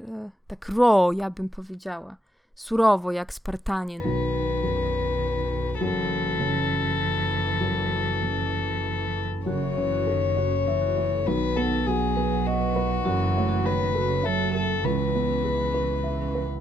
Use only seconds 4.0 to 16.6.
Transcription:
<<
  \new Staff \with { instrumentName = "Vibraphone" } { \time 3/4 \key fis \dorian \tempo 4 = 100 r2. | r2. | r2. | fis'16 e''16 cis''16 fis'16 cis''16 r16 fis'16 r8 fis'16 e''16 a'16 |
b'16 b''16 fis''16 b'16 fis''16 r16 b'16 fis''16 fis''16 b'16 b''16 dis''16 | fis'16 e''16 cis''16 fis'16 cis''16 r16 fis'16 cis''16 cis''16 fis'16 e''16 a'16 | cis'16 b'16 gis'16 cis'16 gis'16 r16 cis'16 gis'16 gis'16 cis'16 b'16 e'16 | }
  \new Staff \with { instrumentName = "Violin" } { \time 3/4 \key fis \dorian b'2. | a'2.~ | a'2~ a'8 r8 | cis''2. |
b'8 a'8 gis'4 fis'4~ | fis'4 b'4 a'8 a'8 | b'2~ b'8 r8 | }
  \new Staff \with { instrumentName = "Grand piano" } { \time 3/4 \key fis \dorian b,,4 fis,2 | fis,4 cis2 | fis,4 cis2 | fis,8 cis'8 a'8 cis''8 e''8 cis''8 |
b,,8 b8 fis'8 b'8 dis''8 b'8 | fis,8 a8 fis'8 a'8 e''8 a'8 | cis,8 b8 gis'8 b'8 e''8 b'8 | }
  \new Staff \with { instrumentName = "Cello" } { \clef bass \time 3/4 \key fis \dorian dis2. | e2.~ | e2~ e8 r8 | cis8 e8 dis8 cis8 e4 |
dis4 fis2 | e4 dis8 cis8 fis4 | e2~ e8 r8 | }
  \new Staff \with { instrumentName = "Double bass" } { \clef bass \time 3/4 \key fis \dorian b,,2. | fis,,2.~ | fis,,2. | fis,,2. |
b,,2. | fis,,2. | cis,2. | }
>>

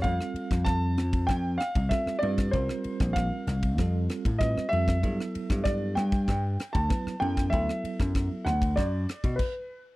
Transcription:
<<
  \new Staff \with { instrumentName = "Grand piano" } { \time 4/4 \key g \major \tempo 4 = 96 f''4 a''4 g''8 f''8 e''8 d''8 | c''4 f''2 ees''8 e''8~ | e''4 d''8 g''4~ g''16 a''8. g''8 | e''4. fis''8 d''4 b'8. r16 | }
  \new Staff \with { instrumentName = "Tine electric piano" } { \time 4/4 \key g \major <g c' f' a'>4. r4. <g c' f' a'>8 <g c' f' b'>8 | <g c' f' bes'>4. r8 <g c' f' a'>4 <g c' f' b'>8 <g c' f' a'>8 | <fis b e' a'>4. r4. <fis b e' b'>8 <fis b e' a'>8 | <fis b e' a'>4. r2 r8 | }
  \new Staff \with { instrumentName = "Slap bass" } { \clef bass \time 4/4 \key g \major f,16 r8 f,8. f,8 f,8 r16 c,16 r8 g,8 | c,16 r8 bes,,8 r16 c,8 f,8 r16 a,8 r16 f,8 | g,16 r8 g,8. g,8 g,8 r16 d,16 r8 fis,8 | d,16 r8 fis,8 r16 d,8 fis,8 r16 b,16 r4 | }
  \new DrumStaff \with { instrumentName = "Drums" } \drummode { \time 4/4 <bd cymr>16 ss16 cymr16 <bd cymr ss>16 <bd cymr ss>8 <cymr ss>16 <bd cymr>16 <bd cymr ss>8 <cymr ss>16 <bd cymr>16 <bd cymr ss>16 ss16 cymr16 <bd cymr ss>16 | <bd cymr>16 ss16 cymr16 <bd cymr ss>16 <bd cymr ss>8 <cymr ss>16 <bd cymr>16 <bd cymr ss>8 <cymr ss>16 <bd cymr>16 <bd cymr ss>16 ss16 cymr16 <bd cymr ss>16 | <bd cymr>16 ss16 cymr16 <bd cymr ss>16 <bd cymr ss>8 <cymr ss>16 <bd cymr>16 <bd cymr ss>8 <cymr ss>16 <bd cymr>16 <bd cymr ss>16 ss16 cymr16 <bd cymr ss>16 | <bd cymr>16 ss16 cymr16 <bd cymr ss>16 <bd cymr ss>8 <cymr ss>16 <bd cymr>16 <bd cymr ss>8 <cymr ss>16 <bd cymr>16 <cymc bd>4 | }
>>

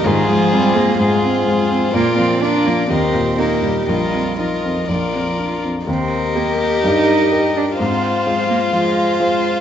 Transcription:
<<
  \new Staff \with { instrumentName = "Violin" } { \time 4/4 \key ees \major \tempo 4 = 126 c''2 c''2 | d''4 d''4 ees''4 ees''4 | ees''4 ees''4 d''4. r8 | ees''1 |
f''1 | }
  \new Staff \with { instrumentName = "Violin" } { \time 4/4 \key ees \major aes'2 aes'2 | bes'4 bes'4 bes'4 bes'4 | bes'4 bes'4 bes'4. r8 | bes'1 |
c''1 | }
  \new Staff \with { instrumentName = "Viola" } { \time 4/4 \key ees \major f'2 f'2 | f'4 f'4 g'4 g'4 | f'4 f'4 f'4. r8 | g'1 |
f'1 | }
  \new Staff \with { instrumentName = "Cello" } { \time 4/4 \key ees \major ees8 f8 g8 bes8 aes8 r4. | bes8 c'8 d'8 bes8 c'4 bes8 g8 | g4 f2 r4 | c'4 bes4 ees'4. d'8 |
c'4. bes8 aes4. r8 | }
  \new Staff \with { instrumentName = "Grand piano" } { \clef bass \time 4/4 \key ees \major aes,8 aes8 c'8 aes8 aes,8 c'8 aes8 c'8 | bes,8 f8 d'8 f8 ees,8 bes,8 ees'8 bes,8 | bes,,8 f,8 ees'8 f,8 bes,,8 f,8 d'8 f,8 | ees,4 <g' bes'>4 g,4 <g' bes'>4 |
aes,4 <aes f' c''>4 f4 <aes f' c''>4 | }
>>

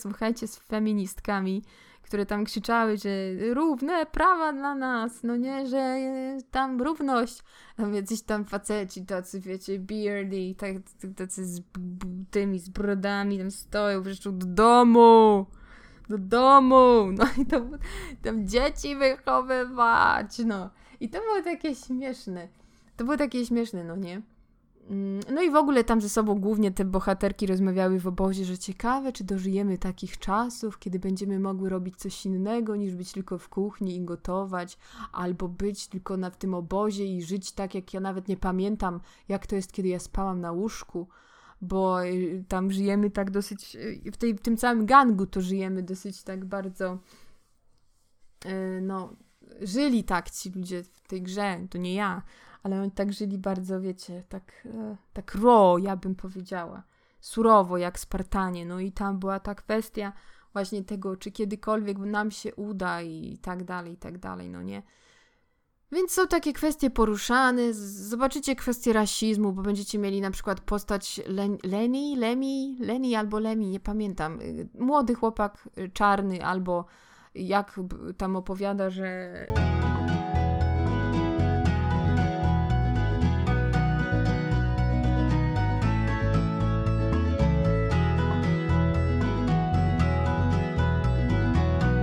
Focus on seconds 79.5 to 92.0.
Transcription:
<<
  \new Staff \with { instrumentName = "Mandolin" } { \time 4/4 \key e \major \tempo 4 = 115 <gis fis''>8 b'8 fis''8 b'8 fis''8 b'8 e'8 fis''8 | <gis fis''>8 b'8 fis''8 b'8 fis''8 b'8 e'8 b8 | <b fis''>8 b'8 fis''8 b'8 fis''8 b'8 dis'8 fis''8 | <a e''>8 cis''8 e''8 cis''8 e''8 cis''8 e'8 e''8 |
<gis e''>8 b'8 e''8 b'8 e''8 b'8 fis'8 e''8 | <gis e''>8 b'8 e''8 b'8 e''8 b'8 fis'8 b8 | }
  \new Staff \with { instrumentName = "Steel-string acoustic guitar" } { \time 4/4 \key e \major <e fis b e' gis'>8 <fis b e' gis'>16 <b e' gis'>16 <e fis b e' gis'>8 <fis b e' gis'>8. <b e' gis'>16 <fis b e' gis'>16 <b e' gis'>16 <e fis b e' gis'>8 <fis b e' gis'>16 <b e' gis'>16 | <e fis b e' gis'>8 <fis b e' gis'>16 <b e' gis'>16 <e fis b e' gis'>8 <fis b e' gis'>8. <b e' gis'>16 <fis b e' gis'>16 <b e' gis'>16 <e fis b e' gis'>8 <fis b dis' b'>8 | <b, dis fis b dis' b'>8 <fis b dis' b'>16 <fis b dis' b'>16 <b, dis fis b dis' b'>8 <fis b dis' b'>8. <fis b dis' b'>16 <fis b dis' b'>16 <fis b dis' b'>16 <b, dis fis b dis' b'>8 <fis b dis' b'>16 <fis b dis' b'>16 | <a, e a cis' e' a'>8 <a cis' e' a'>16 <a cis' e' a'>16 <a, e a cis' e' a'>8 <a cis' e' a'>8. <a cis' e' a'>16 <a cis' e' a'>16 <a cis' e' a'>16 <a, e a cis' e' a'>8 <a cis' e' a'>8 |
<e fis b e' gis'>8 <fis b e' gis'>16 <b e' gis'>16 <e fis b e' gis'>8 <fis b e' gis'>8. <b e' gis'>16 <fis b e' gis'>16 <b e' gis'>16 <e fis b e' gis'>8 <fis b e' gis'>16 <b e' gis'>16 | <e fis b e' gis'>8 <fis b e' gis'>16 <b e' gis'>16 <e fis b e' gis'>8 <fis b e' gis'>8. <b e' gis'>16 <fis b e' gis'>16 <b e' gis'>16 <e fis b e' gis'>8 <fis b dis' b'>8 | }
  \new Staff \with { instrumentName = "Fingered electric bass" } { \clef bass \time 4/4 \key e \major e,,8. fis,,8 r16 e,,8 e,,8 gis,,4 fis,,8 | e,,8. fis,,8 r16 e,,8 b,,8 gis,,8 e,,8 b,,8~ | b,,8. a,,8 r16 b,,8 b,,8 b,,4 gis,,8 | a,,8. gis,,8 r16 a,,8 a,,8 e,8 cis,8 a,,8 |
e,,8. fis,,8 r16 e,,8 e,,8 gis,,4 fis,,8 | e,,8. fis,,8 r16 e,,8 b,,8 gis,,8 e,,8 b,,8 | }
>>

